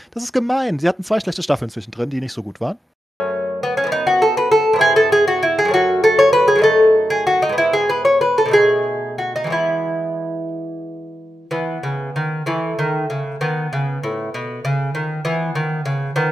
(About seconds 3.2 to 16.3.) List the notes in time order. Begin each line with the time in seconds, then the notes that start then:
Already playing: F#2 A3 C#4
3.63 B3
3.77 C#4
3.84 F#2 B3
3.92 D#4
4.07 F#4
4.22 A4
4.37 B4
4.51 A4
4.73 G#2 B3
4.79 E4 G#4
4.96 A4
5.12 G#4
5.28 F#4
5.43 E4
5.59 G#4
5.65 F#2 A3
5.71 C#4 F#4
6.04 A4
6.19 C#5
6.33 B4
6.48 G#4
6.56 F#2 A3
6.62 D#4 A4
7.10 G#4
7.27 F#4
7.42 D#4
7.49 G#2 B3
7.58 E4
7.73 G#4
7.89 B4
8.05 C#5
8.21 B4
8.38 A4
8.46 B2 A3
8.51 D#4 G#4
9.18 F#4
9.36 D#4
9.44 E3 G#3
9.50 B3 E4
11.51 E3 B3
11.83 C#3
12.16 D#3
12.46 E3 A3
12.79 D#3
13.10 C#3
13.41 D#3 B3
13.73 C#3
14.03 A2
14.34 B2
14.65 C#3
14.95 D#3
15.25 E3 B3
15.55 D#3
15.85 C#3
16.16 D#3 B3